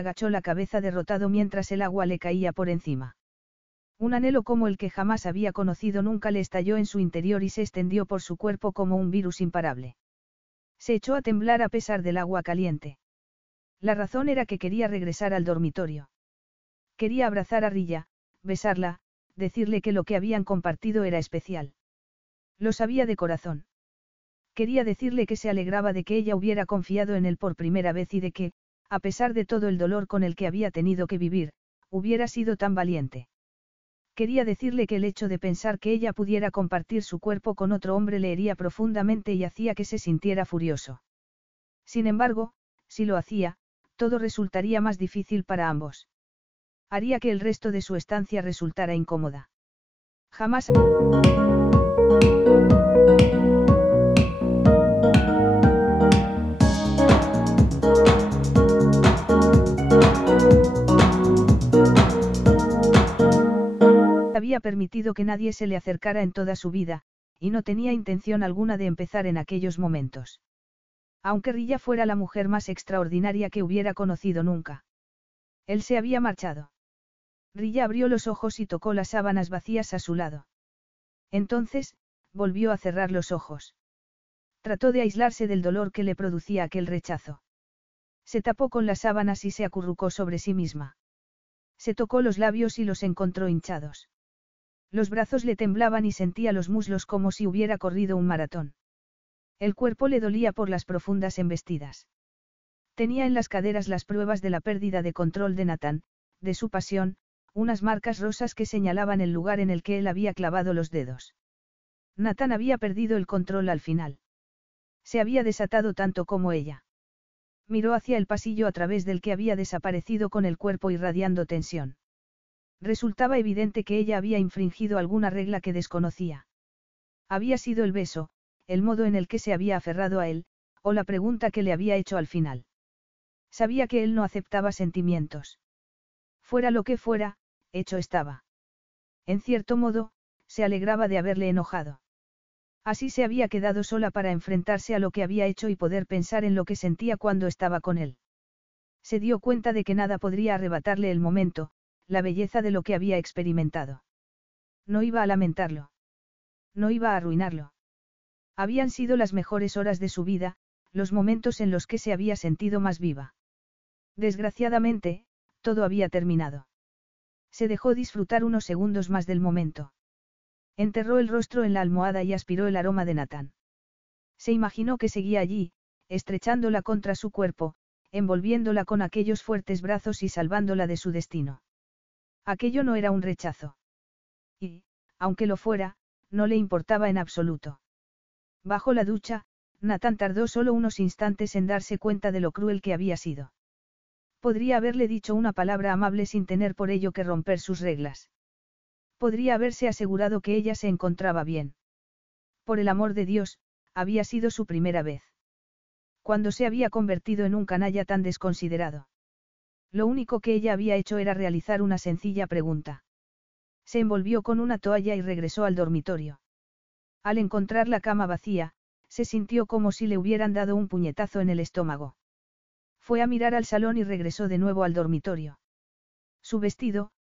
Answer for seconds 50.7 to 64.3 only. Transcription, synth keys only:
\new Staff \with { instrumentName = "Synth keys" } { \time 4/4 \key b \major \tempo 4 = 123 << { r1 | r1 | r1 | r1 |
r2 r8 fis''8 gis''8 b''8 | r1 | r1 | } \\ { <gis cis' fis' ais'>8 r16 <gis cis' fis' ais'>16 r16 <gis cis' fis' ais'>4 r8 <gis cis' fis' ais'>8. <fis b dis' b'>8~ | <fis b dis' b'>8 r16 <fis b dis' b'>16 r16 <fis b dis' b'>4~ <fis b dis' b'>16 r4. | <gis ais dis' ais'>8 r16 <gis ais dis' ais'>16 r16 <gis ais dis' ais'>8. <g ais dis' ais'>8 r16 <g ais dis' ais'>8. r8 | <gis cis' dis' cis''>8 r16 <gis cis' dis' cis''>4 r8. <gis cis' dis' ais'>4 r8 |
<gis cis' fis' ais'>4 r8 <gis cis' fis' ais'>8. r8 <gis cis' fis' ais'>8. <fis b dis' b'>8~ | <fis b dis' b'>8 r16 <fis b dis' fis'>4 r8. <fis b dis' ais'>4 r8 | <gis ais dis' ais'>4 r8 <gis ais dis' ais'>8. r8 <gis ais dis' ais'>8. r8 | } >> }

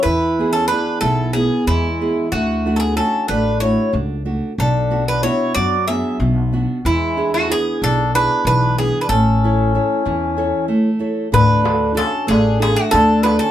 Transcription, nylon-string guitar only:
\new Staff \with { instrumentName = "Nylon-string guitar" } { \time 7/8 \key d \lydian \tempo 4 = 93 e8 <b e' gis'>8 <b e' gis'>8 b,8 <b e' gis'>8 e8 <b e' gis'>8 | d8 <a d' fis'>8 <a d' fis'>8 a8 <a d' fis'>8 d'8 <a d' fis'>8 | b,8 <b d' fis'>8 <b d' fis'>8 fis8 <b d' fis'>8 b,8 <b d' fis'>8 | e8 <d' e' gis'>8 <d' e' gis'>8 b,8 <d' e' gis'>8 e8 <d' e' gis'>8 |
a8 <e' a' cis''>8 <e' a' cis''>8 e8 <e' a' cis''>8 a8 <e' a' cis''>8 | d8 <d' fis' a'>8 <d' fis' a'>8 a8 <d' fis' a'>8 d8 <d' fis' a'>8 | }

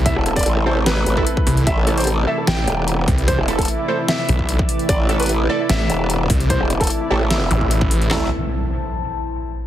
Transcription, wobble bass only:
\new Staff \with { instrumentName = "Wobble bass" } { \clef bass \time 4/4 \key a \minor \tempo 4 = 149 r16 e,,8. a,,4. a,,8 r4 | a,,4. r4 e,,4 r8 | r16 e,,8. r2. | a,,4. r4 e,,4 r8 |
r16 e,,8. r8 a,,4 r4. | a,,8 r2. r8 | }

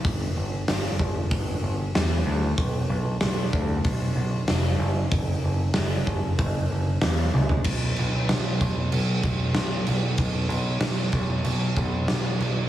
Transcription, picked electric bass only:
\new Staff \with { instrumentName = "Picked electric bass" } { \clef bass \time 4/4 \key fis \phrygian \tempo 4 = 95 g,,8 g,,8 g,,8 g,,8 g,,8 g,,8 e,8 d,8 | b,,8 b,,8 b,,8 d,8 b,,8 b,,8 eis,,8 fis,,8 | fis,,8 fis,,8 fis,,8 fis,,8 fis,,8 fis,,8 e,8 cis,8 | b,,8 b,,8 b,,8 b,,8 b,,8 b,,8 b,,8 b,,8 |
b,,8 b,,8 b,,8 b,,8 b,,8 b,,8 b,,8 b,,8 | }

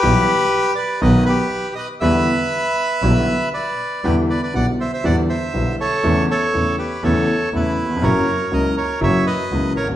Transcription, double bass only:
\new Staff \with { instrumentName = "Double bass" } { \clef bass \time 4/4 \key e \minor \tempo 4 = 121 b,,8 r4. b,,8 r4. | e,8 r4. b,,8 r4. | e,8 r8 b,,8 r8 e,8 r8 b,,8 r8 | e,8 r8 e,8 r8 e,8 r8 e,8 r8 |
fis,,8 r8 cis,8 r8 fis,,8 r8 cis,8 a,,8 | }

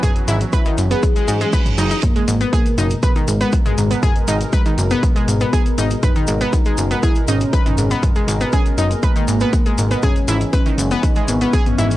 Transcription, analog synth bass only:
\new Staff \with { instrumentName = "Analog synth bass" } { \clef bass \time 4/4 \key gis \minor \tempo 4 = 120 r8 gis,,8 r8 fis,,8 r8 gis,8 r8 fis,,8 | r8 gis,,8 r8 fis,,8 r8 gis,,8 r8 gis,,8 | r8 gis,,8 r8 fis,,8 r8 gis,,8 r8 gis,,8 | r8 gis,,8 r8 fis,,8 r8 gis,,8 r8 gis,,8 |
r8 gis,,8 r8 fis,,8 r8 gis,,8 r8 gis,,8 | r8 gis,,8 r8 fis,,8 r8 gis,,8 r8 gis,,8 | }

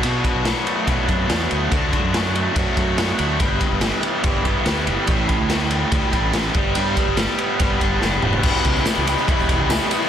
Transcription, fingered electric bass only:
\new Staff \with { instrumentName = "Fingered electric bass" } { \clef bass \time 4/4 \key g \lydian \tempo 4 = 143 b,8 r16 b,,8 r8. b,,8 fis,8 e,8 d,8 | d,8. fis,4~ fis,16 fis,16 r16 fis,4 d,8 | g,,8 r16 g,,8 r8. g,,8 g,,16 r16 d,8 g,,16 r16 | a,,8. d,4~ d,16 d,16 r16 a,,4 g,,8 |
g,8 r16 g,,8 r8. g,,8 g,,8 fis,,8 e,,8 | e,,16 r16 cis,8 r16 cis,8 r8 e,,8 cis,8 r8. | }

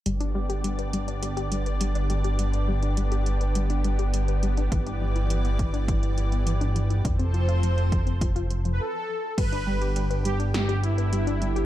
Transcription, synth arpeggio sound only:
\new Staff \with { instrumentName = "Synth arpeggio sound" } { \clef bass \time 4/4 \key g \mixolydian \tempo 4 = 103 g16 d'16 g16 g'16 g16 b'16 g16 d'16 g16 g'16 g16 b'16 g16 d'16 g16 g'16 | g16 b'16 g16 d'16 g16 g'16 g16 b'16 g16 d'16 g16 g'16 g16 b'16 g16 d'16 | e16 d'16 e16 e'16 e16 b16 e16 d'16 e16 e'16 e16 b16 e16 d'16 e16 e'16 | f16 c'16 f16 f'16 f16 a'16 f16 c'16 f16 f'16 f16 f16 r4 |
g16 d'16 g16 g'16 g16 b'16 g16 d'16 g16 g'16 g16 b'16 g16 d'16 g16 g'16 | }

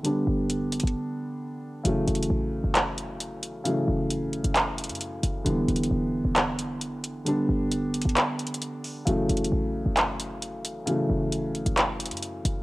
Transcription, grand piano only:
\new Staff \with { instrumentName = "Grand piano" } { \clef bass \time 4/4 \key fis \phrygian \tempo 4 = 133 <d g b d'>1 | <cis e fis a>1 | <cis e fis a>1 | <d e g b>1 |
<d g b d'>1 | <cis e fis a>1 | <cis e fis a>1 | }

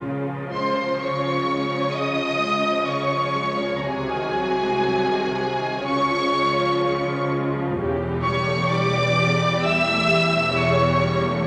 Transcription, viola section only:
\new Staff \with { instrumentName = "Viola section" } { \clef bass \time 4/4 \key des \major \tempo 4 = 63 << { f'1 | ges'2 f'2 | \key a \phrygian g'1 | } \\ { des16 f16 aes16 f16 des16 f16 aes16 f16 des16 f16 aes16 f16 des16 f16 aes16 f16 | c16 ees16 ges16 aes16 ges16 ees16 c16 ees16 des16 f16 aes16 f16 des16 f16 aes16 f16 | cis16 e16 g16 a16 g16 e16 cis16 e16 g16 a16 g16 e16 cis16 e16 g16 a16 | } >> }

